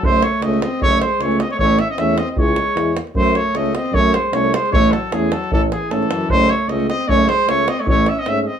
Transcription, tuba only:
X:1
M:2/4
L:1/8
Q:"Swing 16ths" 1/4=153
K:F#dor
V:1 name="Tuba" clef=bass
F,,,2 C,,2 | F,,,2 C,,2 | A,,,2 E,,2 | C,,2 E,,2 |
F,,2 C,,2 | F,,2 ^B,,,2 | A,,,2 E,,2 | A,,,2 G,, F,, |
F,,,2 C,,2 | F,,,2 C,,2 | A,,,2 G,,2 |]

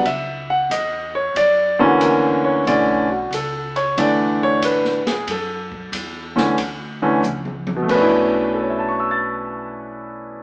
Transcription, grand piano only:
X:1
M:4/4
L:1/8
Q:"Swing" 1/4=92
K:Bm
V:1 name="Grand piano"
e f ^d c =d F ^A c | d F A c d c B ^G | A3 z4 z | z2 [Aceac'e'a']6 |]
V:2 name="Grand piano"
z4 z [D,E,^A,C]3 | [D,E,A,C] z3 [D,E,A,D]3 z | z3 [D,E,A,C] z [D,E,A,C] z2 | [B,,A,CDEB]8 |]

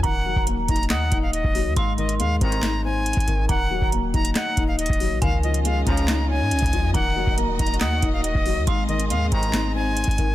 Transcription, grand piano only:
X:1
M:4/4
L:1/8
Q:1/4=139
K:Ebdor
V:1 name="Grand piano"
E, G, B, E e E2 G, | A,, E, A, C E C2 E, | E, G, B, E e E2 G, | E, F, A, D E D2 F, |
E, G, B, E e E2 G, | A,, E, A, C E C2 E, |]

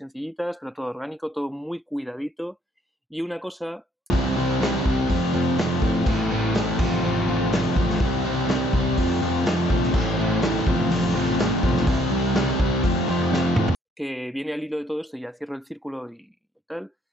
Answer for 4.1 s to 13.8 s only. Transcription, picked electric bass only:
X:1
M:4/4
L:1/8
Q:1/4=124
K:Flyd
V:1 name="Picked electric bass" clef=bass
C,,3 C,, F,, F,,2 A,, | A,,,3 A,,,4 A,,, | C,,3 C,, F,, F,,2 _B,,, | A,,,3 A,,,4 B,,, |
C,,3 C,, F,, F,,2 A,, |]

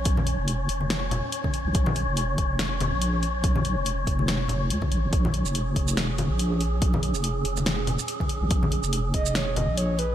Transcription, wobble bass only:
X:1
M:4/4
L:1/16
Q:"Swing 16ths" 1/4=142
K:Bbm
V:1 name="Wobble bass" clef=bass
B,,,3 F,,,3 F,,,4- F,,, z4 B,,, | B,,,3 F,,,3 F,,,4- F,,, B,,,4- B,,, | B,,,3 F,,,3 F,,,6 E,, z B,,, F,,, | B,,,3 F,,,3 F,,,4- F,,, B,,,4- B,,, |
B,,,3 F,,,3 F,,,4- F,,, z4 B,,, | B,,,3 F,,,3 F,,,4- F,,, B,,,4- B,,, |]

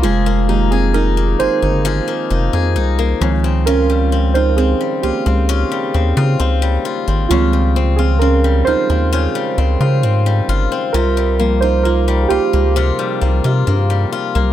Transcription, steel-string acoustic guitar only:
X:1
M:4/4
L:1/16
Q:1/4=66
K:Dblyd
V:1 name="Steel-string acoustic guitar"
[F,A] B, E A E B, A E [F,A] B, E A E B, D, C | [D,F] G, C F C G, F C [D,F] G, C F C G, F C | [D,F] G, C F C G, F C [D,F] G, C F C G, F C | [C,F] G, B, F B, G, F B, [C,F] G, B, F B, G, F B, |]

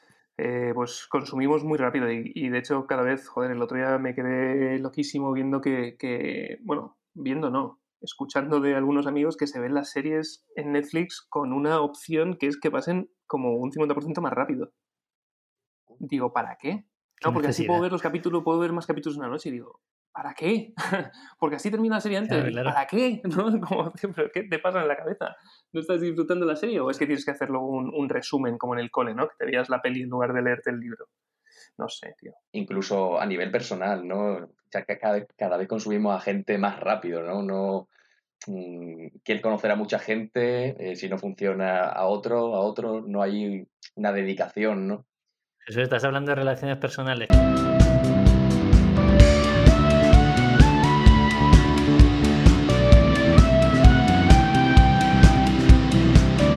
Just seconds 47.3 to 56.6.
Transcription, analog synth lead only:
X:1
M:4/4
L:1/8
Q:1/4=129
K:Dmix
V:1 name="Analog synth lead"
e6 z d- | d2 e2 f2 a b- | b3 z4 d- | d2 e2 f2 g g- |
g3 z4 d |]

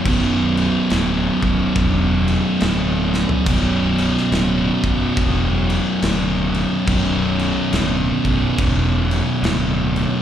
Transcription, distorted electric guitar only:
X:1
M:4/4
L:1/8
Q:"Swing" 1/4=70
K:Bm
V:1 name="Distorted electric guitar" clef=bass
[B,,,F,,B,,]8 | [B,,,F,,B,,]8 | [B,,,F,,B,,]8 |]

